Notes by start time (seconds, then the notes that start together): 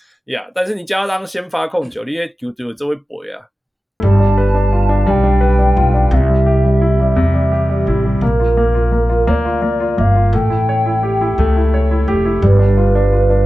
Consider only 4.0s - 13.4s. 4.02 G1 G3 A5
4.20 D4
4.38 B4
4.54 D4
4.72 F4
4.89 D4
5.07 B1 G3 G5
5.24 D4
5.41 B4
5.59 D4
5.77 B1 F4
5.94 D4
6.11 C2 C3 E5
6.29 G3
6.46 G4
6.64 G3
6.81 E4
7.00 G3
7.16 E2 C3 E5
7.34 G3
7.52 G4
7.70 G3
7.87 A1 E4
8.05 G3
8.21 A#1 A#3 A#4
8.40 F4
8.57 A#3
8.75 F4
8.92 A#3
9.09 F4
9.27 D2 A#3 D5
9.45 F4
9.62 A#3
9.80 F4
9.98 G1 A#3 F5
10.15 F4
10.33 A1 A3 G5
10.50 E4
10.69 C#5
10.86 E4
11.03 G4
11.21 E4
11.38 C#2 A3
11.57 E4
11.74 C#5
11.91 E4
12.08 F1 G4
12.25 E4
12.42 G1 G3 B4
12.59 D4
12.77 F4
12.95 D4
13.12 F4
13.30 D4